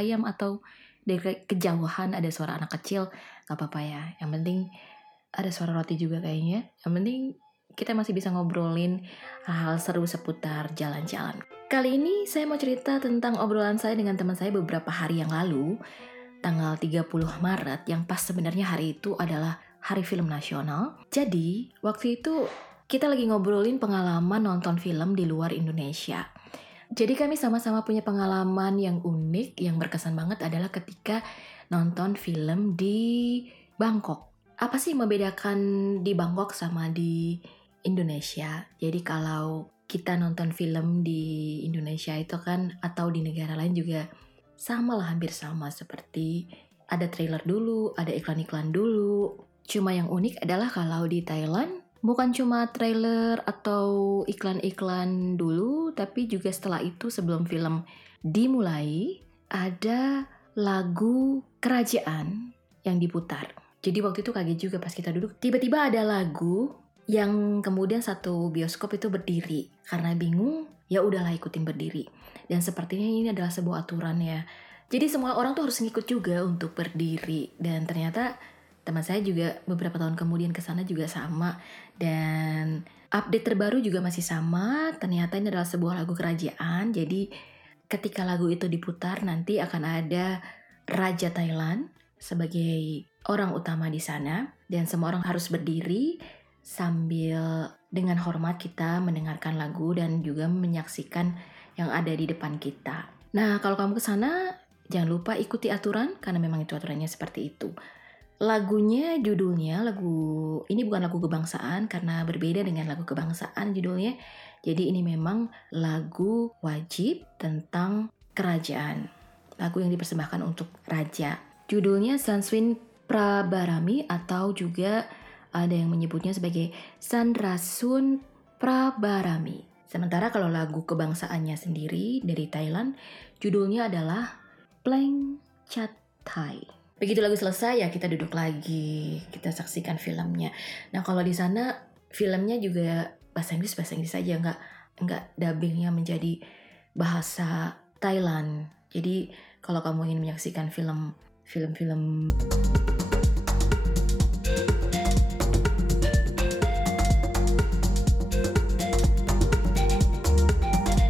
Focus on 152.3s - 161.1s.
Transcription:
Already playing: sub bass G1, analog synth pad G3 C4 A#4
152.40 low conga, shaker
152.51 sub bass G1, djembe slap, djembe tone, shaker
152.64 muted conga, high conga, shaker
152.75 kick, cross-stick, shaker
152.87 sub bass G1, cross-stick, muted conga, djembe tone, shaker
152.99 djembe slap, high conga, shaker
153.12 sub bass F1, cross-stick, muted conga, djembe slap, djembe tone, shaker
153.23 analog synth pad G3 F4 A#4, kick, closed hi-hat, shaker
153.37 muted conga, djembe tone, shaker
153.47 sub bass G1, closed hi-hat, djembe slap, shaker
153.60 closed hi-hat, djembe tone, shaker
153.72 kick, cross-stick, closed hi-hat, muted conga, shaker
153.84 sub bass G1, high conga, shaker
153.96 closed hi-hat, muted conga, high conga, djembe tone, shaker
154.09 closed hi-hat, shaker
154.20 sub bass D1, kick, closed hi-hat, muted conga, djembe tone, shaker
154.33 high conga, shaker
154.44 sub bass G1, pan flute C5, shaker
154.56 closed hi-hat, muted conga, djembe tone, shaker
154.68 kick, cross-stick, closed hi-hat, djembe bass, shaker
154.81 sub bass G1, muted conga, djembe tone, shaker
154.93 pan flute F5, closed hi-hat, high conga, shaker
155.05 sub bass G1, closed hi-hat, djembe slap, muted conga, shaker
155.11 closed hi-hat
155.17 kick, closed hi-hat, djembe tone, shaker
155.30 muted conga, shaker
155.40 sub bass G1, closed hi-hat, djembe slap, djembe tone, low conga, shaker
155.53 closed hi-hat, low conga, djembe bass, shaker
155.65 kick, cross-stick, closed hi-hat, muted conga, shaker
155.78 sub bass G1, djembe tone, high conga, shaker
155.89 closed hi-hat, muted conga, high conga, low conga, shaker
156.02 pan flute D5, closed hi-hat, djembe tone, shaker
156.13 sub bass D1, kick, closed hi-hat, shaker
156.26 low conga, shaker
156.38 sub bass G1, pan flute C5, djembe slap, djembe tone, shaker
156.51 closed hi-hat, muted conga, shaker
156.62 pan flute F5, kick, cross-stick, closed hi-hat, djembe tone, shaker
156.74 sub bass G1, muted conga, shaker
156.86 closed hi-hat, djembe slap, high conga, shaker
156.98 sub bass G1, closed hi-hat, djembe slap, muted conga, djembe tone, shaker
157.05 closed hi-hat
157.10 kick, closed hi-hat, shaker
157.23 muted conga, djembe tone, shaker
157.34 sub bass G1, closed hi-hat, djembe slap, shaker
157.47 closed hi-hat, shaker
157.58 kick, cross-stick, closed hi-hat, muted conga, djembe tone, shaker
157.72 sub bass G1, high conga, shaker
157.83 closed hi-hat, muted conga, djembe tone, high conga, shaker
157.96 closed hi-hat, shaker
158.07 sub bass D1, kick, closed hi-hat, muted conga, shaker
158.20 djembe tone, high conga, shaker
158.31 sub bass G1, pan flute C5, shaker
158.44 closed hi-hat, muted conga, djembe tone, shaker
158.55 kick, cross-stick, closed hi-hat, djembe bass, shaker
158.68 sub bass G1, muted conga, shaker
158.79 pan flute F5, closed hi-hat, high conga, djembe tone, shaker
158.92 sub bass G1, closed hi-hat, muted conga, djembe slap, shaker
158.99 closed hi-hat
159.03 kick, closed hi-hat, djembe tone, shaker
159.17 muted conga, shaker
159.27 sub bass G1, closed hi-hat, djembe slap, low conga, shaker
159.41 closed hi-hat, djembe tone, djembe bass, low conga, shaker
159.52 kick, cross-stick, closed hi-hat, muted conga, shaker
159.64 sub bass G1, high conga, djembe tone, shaker
159.75 pan flute G5, closed hi-hat, muted conga, high conga, low conga, shaker
159.89 pan flute G5, closed hi-hat, shaker
160.00 sub bass D1, kick, closed hi-hat, muted conga, djembe tone, shaker
160.13 low conga, shaker
160.24 sub bass D2, closed hi-hat, djembe slap, djembe tone, shaker
160.37 closed hi-hat, muted conga, shaker
160.49 kick, cross-stick, closed hi-hat, shaker
160.62 sub bass G1, pan flute G5, muted conga, djembe tone, shaker
160.73 closed hi-hat, djembe slap, high conga, shaker
160.86 sub bass G1, pan flute F5, closed hi-hat, djembe slap, muted conga, djembe tone, shaker
160.92 closed hi-hat
160.97 analog synth pad C4, pan flute F5, kick, closed hi-hat, shaker

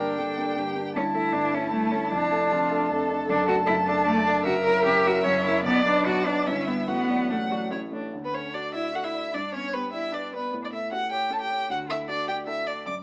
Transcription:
Already playing: grand piano G1 G2 A#3, cello D4, viola A#4, violin G5
0.00 grand piano D4 G4
0.18 grand piano G1 G2, viola A4
0.37 grand piano A#3 D4 G4
0.56 grand piano G1 G2, viola G4
0.76 grand piano A#3 D4 G4
0.95 grand piano G1 G2, cello C#4, viola E4, violin A5
1.14 grand piano A3 E4 A4, cello E4
1.33 grand piano G1 G2, cello D4
1.53 grand piano A3 E4 A4, cello C#4
1.72 grand piano G1 G2, cello A3
1.91 grand piano A3 E4 A4, cello C#4
2.12 grand piano F1 F2, cello D4
2.32 grand piano A3 D4 A4
2.51 grand piano F1 F2, viola F4
2.71 grand piano A3 D4 A4
2.91 grand piano F1 F2, viola A4
3.10 grand piano A3 D4 A4
3.28 grand piano F#1 F#2, cello D4, violin A5
3.47 grand piano A3 D4 A4, cello F#4
3.66 grand piano F#1 F#2, cello E4, viola A4
3.86 grand piano A3 D4 A4, cello D4
4.07 grand piano F#1 F#2, cello A3, viola D5
4.27 grand piano A3 D4 A4, cello D4
4.45 grand piano F#1 F#2, cello F#4, viola A#4, violin E5
4.65 grand piano F#3 E4 A#4, cello A#4
4.86 grand piano F#1 F#2, cello G4
5.06 grand piano F#3 E4 A#4, cello F#4
5.24 grand piano F#1 F#2, cello C#4, viola C#5
5.45 grand piano F#3 E4 A#4, cello E4
5.64 grand piano B1 B2, cello B3, violin D5, viola D5
5.85 grand piano F#3 D4 B4, cello D4
6.05 grand piano B1 B2, viola D4, cello F#4, violin D5
6.25 grand piano F#3 D4 B4, cello D4
6.46 grand piano G1 G2, cello C#4, viola E4, violin E5
6.67 grand piano G3 E4 B4, cello B3
6.88 grand piano A1 A2, cello B3, viola F#4, violin F#5
7.09 grand piano F#3 F#4 D5
7.29 grand piano A1 A2, cello A3, viola D4, violin F#5
7.50 grand piano F#3 F#4 D5, viola F#4
7.71 grand piano A1 A2, viola E4, violin C#5
7.92 grand piano A3 E4 C#5, viola D4
8.13 grand piano D2
8.24 viola B3, cello B3, violin B4
8.33 grand piano A3, viola C#4, cello C#4, violin C#5
8.53 viola D4, cello D4, grand piano F#4, violin D5
8.74 viola E4, cello E4, grand piano D5, violin E5
8.94 cello F#4, viola F#4, grand piano A4, violin F#5
9.04 viola E4, cello E4, violin E5
9.14 grand piano D5
9.34 grand piano G2, viola D4, cello D4, violin D5
9.53 grand piano B3, viola C#4, cello C#4, violin C#5
9.73 viola B3, cello B3, grand piano G4, violin B4
9.93 viola E4, cello E4, grand piano D5, violin E5
10.12 viola D4, cello D4, grand piano B4, violin D5
10.33 viola B3, cello B3, violin B4, grand piano D5
10.53 grand piano A2
10.62 cello D4, violin D5
10.73 grand piano A3, cello E4, violin E5
10.91 viola C#4, cello F#4, grand piano G4, violin F#5
11.11 cello G4, grand piano C#5, violin G5
11.30 viola C#4, grand piano A4, cello A4, violin A5
11.40 cello G4, violin G5
11.50 grand piano C#5
11.69 grand piano D2, cello F#4, violin F#5
11.88 grand piano A3, cello E4, violin E5
12.08 viola D4, cello D4, grand piano F#4, violin D5
12.28 cello G4, grand piano D5, violin G5
12.47 viola D4, cello E4, grand piano A4, violin E5
12.66 cello D4, grand piano D5, violin D5
12.85 grand piano F#2, cello D5, violin D6

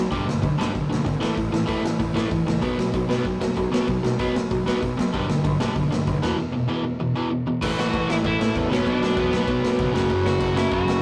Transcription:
Already playing: overdriven electric guitar F#3
0.11 picked electric bass B1, distorted electric guitar G2 D3 G3, kick, open hi-hat
0.27 picked electric bass B1, distorted electric guitar G2 D3, snare
0.43 picked electric bass B1, distorted electric guitar G2 D3, kick, open hi-hat
0.58 picked electric bass B1, distorted electric guitar G2 D3 G3, snare
0.75 picked electric bass B1, distorted electric guitar G2 D3, kick, open hi-hat
0.90 picked electric bass B1, distorted electric guitar G2 D3, snare
1.06 picked electric bass G#1, distorted electric guitar G2 D3, kick, open hi-hat
1.20 picked electric bass A1, distorted electric guitar A2 E3 A3, snare
1.36 picked electric bass A1, distorted electric guitar A2 E3, kick, open hi-hat
1.51 picked electric bass A1, distorted electric guitar A2 E3, snare
1.67 picked electric bass A1, distorted electric guitar A2 E3 A3, kick, open hi-hat
1.82 picked electric bass A1, distorted electric guitar A2 E3, snare
1.98 picked electric bass A1, distorted electric guitar A2 E3, kick, open hi-hat
2.12 picked electric bass A1, distorted electric guitar A2 E3 A3
2.17 snare
2.31 picked electric bass A1, distorted electric guitar A2 E3, kick, open hi-hat
2.45 picked electric bass C#2, distorted electric guitar A2 E3, snare
2.61 picked electric bass B1, distorted electric guitar B2 F#3 B3, kick, open hi-hat
2.76 picked electric bass B1, distorted electric guitar B2 F#3, snare
2.91 picked electric bass B1, distorted electric guitar B2 F#3, kick, open hi-hat
3.07 picked electric bass B1, distorted electric guitar B2 F#3 B3, snare
3.23 picked electric bass B1, distorted electric guitar B2 F#3, kick, open hi-hat
3.40 picked electric bass B1, distorted electric guitar B2 F#3, snare
3.55 picked electric bass B1, distorted electric guitar B2 F#3, kick, open hi-hat
3.71 picked electric bass B1, distorted electric guitar B2 F#3 B3, snare
3.87 picked electric bass B1, distorted electric guitar B2 F#3, kick, open hi-hat
4.03 picked electric bass B1, distorted electric guitar B2 F#3, snare
4.18 picked electric bass B1, distorted electric guitar B2 F#3 B3, kick, open hi-hat
4.33 picked electric bass B1, distorted electric guitar B2 F#3, snare
4.50 picked electric bass B1, distorted electric guitar B2 F#3, kick, open hi-hat
4.66 picked electric bass B1, distorted electric guitar B2 F#3 B3, snare
4.82 picked electric bass B1, distorted electric guitar B2 F#3, kick, open hi-hat
4.97 picked electric bass B1, distorted electric guitar B2 F#3, snare
5.12 picked electric bass B1, distorted electric guitar G2 D3 G3, kick, open hi-hat
5.28 picked electric bass B1, distorted electric guitar G2 D3, snare
5.44 picked electric bass B1, distorted electric guitar G2 D3, kick, open hi-hat
5.59 picked electric bass B1, distorted electric guitar G2 D3 G3, snare
5.75 picked electric bass B1, distorted electric guitar G2 D3, kick, open hi-hat
5.91 picked electric bass B1, distorted electric guitar G2 D3, snare
6.07 picked electric bass B1, distorted electric guitar G2 D3, kick, open hi-hat
6.22 picked electric bass E1, distorted electric guitar E2 B2 E3, snare
6.37 distorted electric guitar E2 B2
6.53 distorted electric guitar E2 B2
6.68 distorted electric guitar E2 B2 E3
6.84 distorted electric guitar E2 B2
6.99 distorted electric guitar E2 B2
7.15 distorted electric guitar E2 B2 E3
7.31 distorted electric guitar E2 B2
7.46 distorted electric guitar E2 B2
7.61 picked electric bass A1, distorted electric guitar A2 E3, kick, crash
7.66 distorted electric guitar A3
7.77 picked electric bass A1, lead electric guitar F#4 F#5, snare
7.94 picked electric bass A1, kick, crash
8.08 distorted electric guitar A2 E3 A3, lead electric guitar E4 E5, snare
8.24 picked electric bass A1, overdriven electric guitar A2 E3 A3, lead electric guitar E4 E5, kick, crash
8.40 picked electric bass A1, snare
8.56 picked electric bass E2, kick, crash
8.69 picked electric bass B1, distorted electric guitar B2 F#3, lead electric guitar C#4 C#5, snare
8.73 distorted electric guitar B3
8.79 kick
8.86 picked electric bass B1, lead electric guitar D4 D5, kick, crash
9.02 picked electric bass B1, snare
9.15 picked electric bass E2, distorted electric guitar B2 F#3 B3, kick, crash
9.20 lead electric guitar B3 B4
9.31 picked electric bass B1, overdriven electric guitar B2 F#3 B3, snare
9.47 picked electric bass B1, kick, crash
9.63 picked electric bass B1, snare
9.79 picked electric bass F#1, kick, crash
9.93 picked electric bass F#1, distorted electric guitar F#2 C#3 F#3, snare
10.02 kick
10.10 picked electric bass F#1, kick, crash
10.25 picked electric bass F#1, lead electric guitar F#4 F#5, snare
10.39 picked electric bass F#1, distorted electric guitar F#2 C#3, kick, crash
10.43 distorted electric guitar F#3
10.55 overdriven electric guitar F#2 C#3 F#3, lead electric guitar E5, snare
10.59 lead electric guitar E4
10.71 picked electric bass F#1, lead electric guitar F#4 F#5, kick, crash
10.87 picked electric bass F#1, snare

